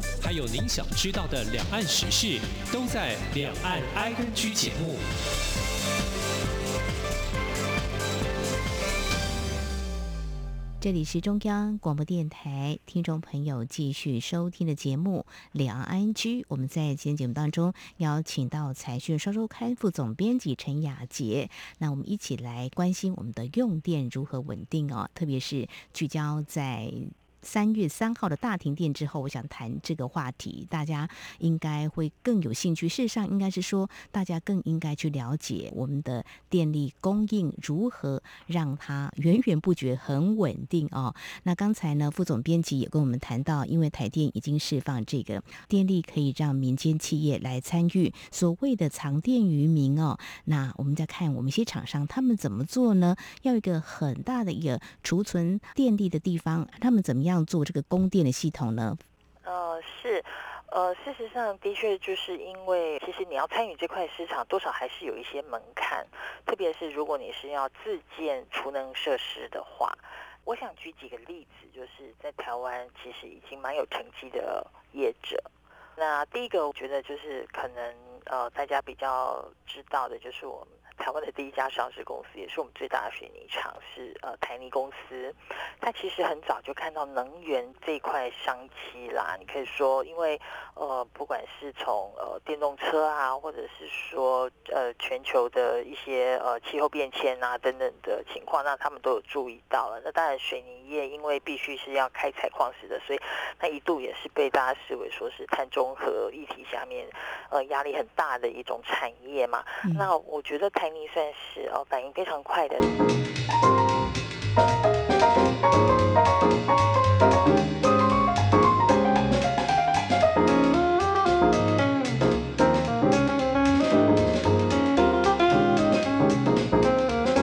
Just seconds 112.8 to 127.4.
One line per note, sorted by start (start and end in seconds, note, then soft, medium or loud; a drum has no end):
112.82 112.91 D#2 medium
112.82 ride medium
112.91 112.99 C#2 medium
112.99 113.08 A#1 medium
112.99 113.09 F3 medium
112.99 113.08 A#3 medium
112.99 113.09 D#4 medium
112.99 113.09 G#4 medium
113.08 113.23 C2 medium
113.08 hi-hat pedal soft
113.08 ride medium
113.24 muted upright bass stroke soft
113.24 ride soft
113.35 113.61 A#1 medium
113.35 ride medium
113.49 113.50 A5 medium
113.49 113.62 A#5 medium
113.49 ride medium
113.62 113.87 G#1 medium
113.62 114.01 G3 medium
113.62 114.01 C4 medium
113.62 114.02 F4 soft
113.62 114.01 A#4 medium
113.62 113.78 C6 medium
113.62 hi-hat pedal medium
113.78 114.02 A#5 medium
113.78 ride soft
113.88 113.97 A#1 medium
113.88 ride medium
113.97 114.05 G#1 medium
114.04 114.14 D#1 medium
114.04 kick medium
114.14 114.40 A1 loud
114.14 hi-hat pedal medium
114.14 ride medium
114.31 ride soft
114.41 114.67 G#1 medium
114.41 ride medium
114.56 114.82 A#4 medium
114.56 114.82 D#5 medium
114.56 114.81 F5 medium
114.56 114.81 A#5 medium
114.56 snare soft
114.68 114.92 A#1 loud
114.68 hi-hat pedal medium
114.68 ride medium
114.83 115.08 G#4 medium
114.83 115.08 D#5 medium
114.83 115.08 F5 medium
114.83 115.08 G#5 medium
114.83 ride soft
114.93 115.19 D#2 medium
114.93 ride medium
115.09 115.20 G4 medium
115.09 115.20 G5 loud
115.09 snare soft
115.19 115.45 F2 loud
115.19 115.35 A#4 medium
115.19 115.36 D#5 medium
115.19 115.36 F5 medium
115.19 115.36 A#5 medium
115.19 hi-hat pedal soft
115.19 ride medium
115.28 snare soft
115.34 115.45 G3 medium
115.34 115.46 C4 medium
115.34 115.45 F4 medium
115.34 115.46 A#4 medium
115.34 snare soft
115.34 ride soft
115.45 115.72 A#2 medium
115.45 ride medium
115.63 115.87 C#5 medium
115.63 115.87 G#5 medium
115.63 115.87 A#5 medium
115.63 115.87 C#6 loud
115.72 115.98 G#2 medium
115.72 116.11 F3 medium
115.72 116.12 A#3 medium
115.72 116.12 D#4 medium
115.72 116.12 G#4 medium
115.72 hi-hat pedal medium
115.72 ride medium
115.87 116.14 C5 medium
115.87 116.13 C6 medium
115.87 kick medium
115.87 ride soft
115.99 116.24 G2 medium
115.99 ride medium
116.16 116.26 A#4 medium
116.16 116.26 D#5 medium
116.16 116.26 F5 medium
116.16 116.25 A#5 medium
116.25 116.51 F2 medium
116.25 116.42 C#5 medium
116.25 116.41 G#5 medium
116.25 116.41 A#5 medium
116.25 116.41 C#6 medium
116.25 hi-hat pedal medium
116.25 ride medium
116.41 116.51 F3 medium
116.41 116.51 A#3 medium
116.41 116.51 D#4 medium
116.41 116.51 G#4 medium
116.41 ride soft
116.51 116.77 A#2 medium
116.51 ride medium
116.68 116.93 C#5 medium
116.68 116.93 G#5 medium
116.68 116.93 A#5 medium
116.68 116.92 C#6 loud
116.78 117.04 G#2 medium
116.78 hi-hat pedal medium
116.78 ride medium
116.94 117.19 C5 medium
116.94 117.19 C6 medium
116.94 ride soft
117.04 117.30 G2 medium
117.04 ride medium
117.20 117.30 G3 medium
117.20 117.30 C4 medium
117.20 117.30 F4 medium
117.20 117.30 A#4 medium
117.20 117.31 D#5 medium
117.20 117.32 F5 medium
117.20 117.31 A#5 medium
117.20 ride soft
117.30 117.56 F2 medium
117.30 117.42 C#5 medium
117.30 117.42 G#5 medium
117.30 117.42 A#5 medium
117.30 117.42 C#6 loud
117.30 hi-hat pedal medium
117.30 ride medium
117.45 117.56 D#3 medium
117.45 117.56 G#3 medium
117.45 117.56 C#4 medium
117.45 117.56 G4 medium
117.45 ride soft
117.57 117.83 D#2 medium
117.57 ride medium
117.83 118.10 G#1 medium
117.83 118.22 G#3 medium
117.83 118.22 C#4 medium
117.83 118.22 G4 medium
117.83 118.22 C5 medium
117.83 117.99 D#6 loud
117.83 hi-hat pedal medium
117.83 ride medium
117.99 118.10 C6 medium
117.99 ride soft
118.09 118.35 A#1 medium
118.09 118.26 C#6 loud
118.09 ride medium
118.27 118.37 F5 medium
118.36 118.62 G1 loud
118.36 118.52 G#5 medium
118.36 hi-hat pedal medium
118.36 ride medium
118.52 118.62 F3 medium
118.52 118.62 A#3 medium
118.52 118.62 D#4 medium
118.52 118.62 G#4 medium
118.52 118.63 C#6 loud
118.52 ride soft
118.62 118.88 G#1 medium
118.62 118.78 C6 loud
118.62 ride medium
118.80 118.90 A#5 medium
118.88 119.14 C#2 medium
118.88 119.27 G#3 medium
118.88 119.28 C#4 medium
118.88 119.28 G4 medium
118.88 119.28 C5 medium
118.88 119.05 G#5 medium
118.88 hi-hat pedal medium
118.88 ride medium
119.05 119.15 G5 medium
119.16 119.41 C2 medium
119.16 119.31 G#5 loud
119.16 ride medium
119.31 119.42 C#5 medium
119.31 snare medium
119.41 119.67 C#2 loud
119.41 119.58 F5 medium
119.41 hi-hat pedal medium
119.41 ride medium
119.58 119.68 G#5 loud
119.58 snare soft
119.58 ride soft
119.68 119.93 D#2 medium
119.68 119.77 G5 loud
119.68 ride medium
119.78 119.86 F5 medium
119.88 119.95 G5 medium
119.93 120.19 G2 medium
119.93 120.11 G#5 loud
119.93 hi-hat pedal medium
119.93 ride medium
120.10 120.21 F5 medium
120.10 snare soft
120.10 ride medium
120.20 120.46 F2 medium
120.20 120.61 D#5 medium
120.20 ride medium
120.36 120.71 F3 medium
120.36 120.71 A#3 medium
120.36 120.72 D#4 medium
120.36 120.72 G#4 medium
120.46 120.72 C#2 loud
120.46 120.75 C#4 medium
120.46 hi-hat pedal soft
120.46 ride medium
120.63 ride soft
120.72 120.99 D#2 medium
120.72 121.01 F4 medium
120.72 ride medium
120.99 121.26 F2 medium
120.99 121.14 G4 medium
120.99 hi-hat pedal medium
120.99 ride medium
121.15 121.27 G4 medium
121.15 ride soft
121.25 121.52 C#2 medium
121.25 121.54 F4 medium
121.25 snare soft
121.25 ride soft
121.41 121.77 F3 medium
121.41 121.77 A#3 medium
121.41 121.77 D#4 medium
121.41 121.77 G#4 medium
121.41 kick medium
121.52 121.78 G#1 medium
121.52 121.78 D#4 medium
121.52 hi-hat pedal medium
121.52 ride medium
121.68 ride soft
121.78 121.94 A#1 medium
121.78 122.18 C#4 medium
121.78 ride soft
121.95 muted upright bass stroke soft
122.05 122.32 C2 medium
122.05 hi-hat pedal medium
122.05 ride medium
122.21 122.31 F3 medium
122.21 122.31 A#3 medium
122.21 122.31 D#4 medium
122.21 122.31 G#4 medium
122.21 snare soft
122.21 ride soft
122.31 122.58 C#2 medium
122.31 ride soft
122.58 122.85 D#2 medium
122.58 122.73 F3 medium
122.58 122.73 A#3 medium
122.58 122.84 C4 medium
122.58 122.73 D#4 medium
122.58 122.73 A#4 medium
122.58 hi-hat pedal soft
122.58 ride medium
122.74 snare soft
122.74 ride soft
122.85 123.11 A#1 medium
122.85 123.04 A#3 medium
122.85 ride medium
123.02 123.11 D#3 medium
123.02 123.11 G#3 medium
123.02 123.12 C4 medium
123.02 123.11 C#4 medium
123.02 123.12 G4 medium
123.12 123.27 C2 medium
123.12 123.27 C#4 medium
123.12 hi-hat pedal medium
123.12 ride medium
123.27 123.40 C#4 medium
123.27 muted upright bass stroke soft
123.27 ride soft
123.39 123.64 C#2 medium
123.39 123.54 C4 medium
123.39 ride medium
123.54 123.82 C#4 medium
123.54 kick soft
123.65 123.80 F2 medium
123.65 hi-hat pedal soft
123.65 ride medium
123.74 snare soft
123.80 124.34 D#4 medium
123.80 muted upright bass stroke soft
123.80 snare soft
123.80 ride soft
123.90 124.17 G#2 medium
123.90 124.05 E3 medium
123.90 124.06 A3 medium
123.90 124.06 D4 medium
123.90 124.06 G4 medium
123.90 ride soft
124.07 124.31 F3 medium
124.07 124.31 A#3 medium
124.07 124.31 D#4 medium
124.07 124.31 G#4 medium
124.17 124.44 D#2 medium
124.17 hi-hat pedal medium
124.17 ride medium
124.26 snare soft
124.33 snare soft
124.33 ride soft
124.43 124.70 G2 medium
124.43 124.84 F3 medium
124.43 124.84 A#3 medium
124.43 124.84 D#4 soft
124.43 124.84 G#4 medium
124.43 ride medium
124.59 ride soft
124.70 124.96 F2 medium
124.70 124.96 C#4 medium
124.70 hi-hat pedal soft
124.70 ride medium
124.86 ride soft
124.96 125.23 D#2 medium
124.96 125.36 G3 medium
124.96 125.37 C4 medium
124.96 125.12 F4 medium
124.96 125.37 F4 medium
124.96 125.37 A#4 medium
124.96 ride medium
125.13 125.23 F4 medium
125.24 125.49 C#2 medium
125.24 125.32 G4 medium
125.24 hi-hat pedal soft
125.24 ride medium
125.39 125.80 F4 medium
125.39 ride soft
125.50 125.76 A#1 medium
125.50 125.90 D#3 medium
125.50 125.90 G#3 medium
125.50 125.90 C#4 medium
125.50 125.90 G4 medium
125.50 ride medium
125.77 125.91 A1 medium
125.77 125.93 D#4 medium
125.77 hi-hat pedal soft
125.77 ride medium
125.92 126.04 D#4 medium
125.92 muted upright bass stroke soft
125.92 snare soft
125.92 ride soft
126.03 126.29 G#1 medium
126.03 126.44 C#4 medium
126.03 ride medium
126.20 126.29 D#3 medium
126.20 126.29 G#3 medium
126.20 126.29 C#4 medium
126.20 126.29 G4 medium
126.29 126.55 C2 medium
126.29 hi-hat pedal medium
126.29 ride medium
126.46 126.55 F3 medium
126.46 126.55 A#3 medium
126.46 126.56 D#4 medium
126.46 126.56 G#4 medium
126.46 ride soft
126.56 126.81 A#1 medium
126.56 snare soft
126.56 ride medium
126.72 126.82 F3 medium
126.72 126.82 A#3 medium
126.72 126.82 D#4 medium
126.72 126.82 G#4 medium
126.72 kick medium
126.81 127.08 C#2 medium
126.81 127.10 C4 medium
126.81 hi-hat pedal soft
126.81 ride medium
126.98 ride soft
127.09 127.35 D#2 medium
127.09 127.27 A#3 medium
127.09 ride soft
127.25 127.35 C4 medium
127.25 snare soft
127.35 127.42 F2 medium
127.35 127.42 G3 medium
127.35 127.42 C4 soft
127.35 127.42 C#4 medium
127.35 127.42 F4 soft
127.35 127.42 A#4 medium
127.35 hi-hat pedal soft
127.35 ride medium